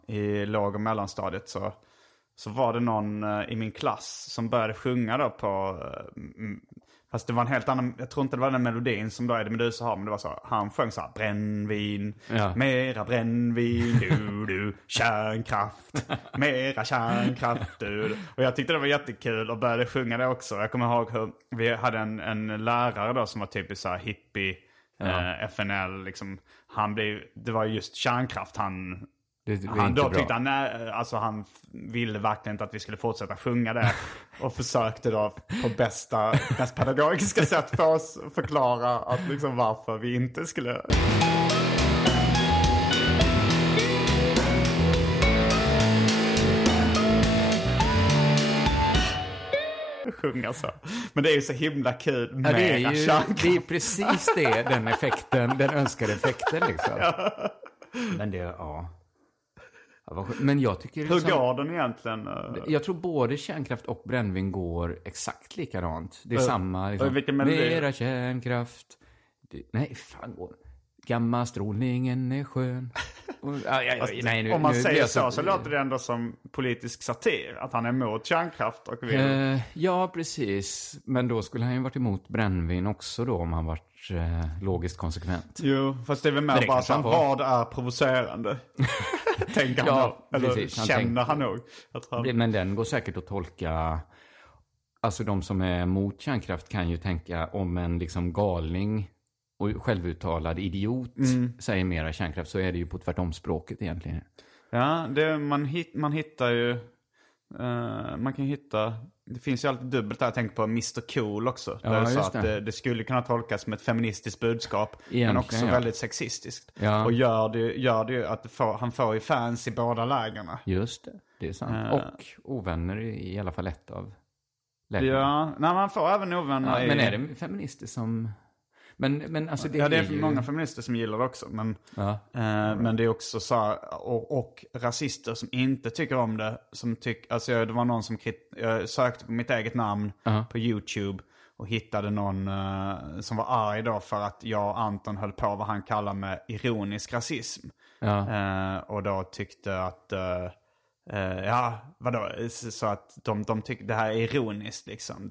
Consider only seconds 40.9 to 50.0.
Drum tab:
CC |----------------|----------------|----------------|--------x-------|
RD |x-x-x-x-x-x-x-x-|x-x-x-x-x-x-x-x-|x-x-x-x-x-x-x-x-|x-x-x-x---------|
SD |-o------o-------|--------o-------|--------o-------|----------------|
BD |o-----------o---|o-----------o-o-|------------o---|o-----o-o-------|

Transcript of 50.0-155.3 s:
sjunga så. Men det är ju så himla kul Ja, med det, är ju, det är precis det, den effekten, den önskade effekten liksom. Men det, ja. Men jag tycker Hur liksom, går den egentligen? eh? Jag tror både kärnkraft och brännvin går exakt likadant. Det är samma, liksom. och vilken melodi? Mera kärnkraft. Det, nej, fan går Gammastrålningen är skön. Ja, ja, ja, nej, nu, Om man nu säger jag så så låter det ändå som politisk satir. Att han är emot kärnkraft och vill... Eh, ja, precis. Men då skulle han ju varit emot brännvin också då om han varit eh, logiskt konsekvent. Jo, fast det är väl mer bara så vad är provocerande? Tänker han Ja, då. Eller precis, han känner tänker- han nog. Han... Men den går säkert att tolka... Alltså de som är emot kärnkraft kan ju tänka om en liksom galning och självuttalad idiot Mm. säger mera kärnkraft så är det ju på tvärtomspråket egentligen. Ja, det, man, hit, man hittar ju... eh, man kan hitta... Det finns ju alltid dubbelt där. Jag tänker på Mr Cool också. Ja, där så just att det. det, det skulle kunna tolkas som ett feministiskt budskap. men Egentligen, också ja. väldigt sexistiskt. Ja. Och gör det, gör det ju att det får, han får ju fans i båda lägena. Just det, det är sant. Eh. Och ovänner i, i alla fall ett av lägena. Ja, nej, man får även ovänner i... men är det feminister som... Men, men alltså det Ja, det är är ju... många feminister som gillar det också. Men, Ja. eh, men det är också så här, och, och rasister som inte tycker om det. Som tyck, alltså jag- det var någon som krit, jag sökte på mitt eget namn Ja. på YouTube. Och hittade någon eh, som var arg då för att jag och Anton höll på vad han kallar med ironisk rasism. Ja. Eh, och då tyckte att, eh, ja vadå, så att de, de tyckte det här är ironiskt liksom.